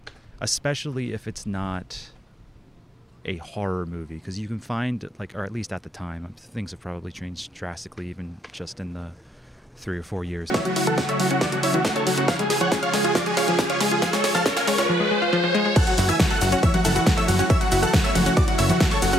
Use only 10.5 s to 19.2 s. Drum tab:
CC |----------------|----------------|----------------|x---------------|
HH |xxoxxxoxxxoxxxox|xxoxxxoxxxoxxxox|xxoxxxox--------|xxoxxxoxxxoxxxox|
SH |----------------|----------------|----------------|x-xxx-xxx-xxx-xx|
SD |o---o---o---o---|o-o-o-o-o-o-o-o-|oooooooo--------|----o-------o---|
CG |---------o-----o|-o---------o-o--|----------------|--------oo---o--|
BD |o---o---o---o---|o---o---o---o---|o---o-----------|o---o---o---o---|

CC |----------------|
HH |xxoxxxoxxxoxxxox|
SH |x-xxx-xxx-xxx-xx|
SD |----o-------o---|
CG |------o----o----|
BD |o---o---o---o---|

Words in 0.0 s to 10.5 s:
especially if it's not a horror movie, because you can find like or at least at the time things have probably changed drastically even just in the three or four years